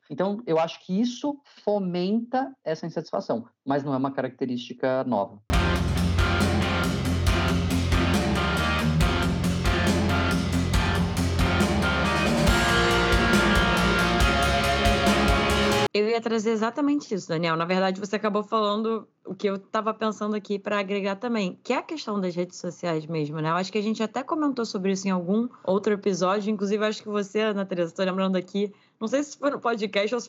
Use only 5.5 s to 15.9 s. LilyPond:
<<
  \new Staff \with { instrumentName = "Lead electric guitar" } { \time 4/4 \key f \minor \tempo 4 = 138 r1 | r1 | r1 | r1 |
des''8 bes'4 des''4 des''4 f''8~ | f''2 f''8 des''4 aes''8 | }
  \new Staff \with { instrumentName = "Distorted electric guitar" } { \clef bass \time 4/4 \key f \minor <f, c f>8 <f, c>8 <f, c>8 <f, c f>8 <f, c>8 <f, c f>8 <f, c>8 <f, c>8 | <f, c f>8 <f, c>8 <f, c>8 <f, c f>8 <f, c>8 <f, c f>8 <ees bes ees'>8 <ees bes>8 | <f, c f>8 <f, c>8 <f, c>8 <f, c f>8 <f, c>8 <f, c f>8 <f, c>8 <f, c>8 | <f, c f>8 <f, c>8 <f, c>8 <f, c f>8 <f, c>8 <f, c f>8 <ees bes ees'>8 <ees bes>8 |
<bes, f bes>4. <bes, f bes>4. <bes, f bes>4 | <des aes des'>4. <des aes des'>4. <des aes des'>4 | }
  \new Staff \with { instrumentName = "Overdriven electric guitar" } { \clef bass \time 4/4 \key f \minor <f, c f>8 <f, c>8 <f, c>8 <f, c f>8 <f, c>8 <f, c f>8 <f, c>8 <f, c>8 | <f, c f>8 <f, c>8 <f, c>8 <f, c f>8 <f, c>8 <f, c f>8 <ees bes ees'>8 <ees bes>8 | <f, c f>8 <f, c>8 <f, c>8 <f, c f>8 <f, c>8 <f, c f>8 <f, c>8 <f, c>8 | <f, c f>8 <f, c>8 <f, c>8 <f, c f>8 <f, c>8 <f, c f>8 <ees bes ees'>8 <ees bes>8 |
<bes, f bes>2 <bes, f bes>2 | <des aes des'>2 <des aes des'>2 | }
  \new Staff \with { instrumentName = "Picked electric bass" } { \clef bass \time 4/4 \key f \minor f,,8 f,,8 f,,8 f,,8 f,,4 c,8 f,,8 | f,,8 f,,8 f,,8 f,,8 d,4 ees,8 e,8 | f,,8 f,,8 f,,8 f,,8 f,,4 c,8 f,,8 | f,,8 f,,8 f,,8 f,,8 d,4 ees,8 c,8 |
bes,,8 bes,,8 bes,,8 bes,,8 bes,,8 bes,,8 bes,,8 bes,,8 | des,8 des,8 des,8 des,8 des,4 des,8 bes,8 | }
  \new DrumStaff \with { instrumentName = "Drums" } \drummode { \time 4/4 <bd cymr>8 cymr16 sn16 cymr8 <bd cymr>8 <cymr sn>8 cymr8 cymr8 cymr8 | <bd cymr>8 cymr8 cymr8 <bd cymr>8 <cymr sn>8 cymr8 cymr8 cymr8 | <bd cymr>8 cymr8 cymr8 <bd cymr>8 <cymr sn>8 cymr8 cymr8 cymr8 | <bd cymr>8 cymr8 cymr8 <bd cymr>8 <cymr sn>8 cymr8 sn16 sn16 sn16 sn16 |
<cymc bd>8 cymr8 cymr8 <bd cymr>8 <cymr sn>8 <bd cymr>8 cymr8 cymr8 | <bd cymr>8 cymr8 cymr8 <bd cymr>8 <cymr sn>8 <bd cymr>8 cymr16 sn16 cymr8 | }
>>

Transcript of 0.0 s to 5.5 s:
Então, eu acho que isso fomenta essa insatisfação, mas não é uma característica nova.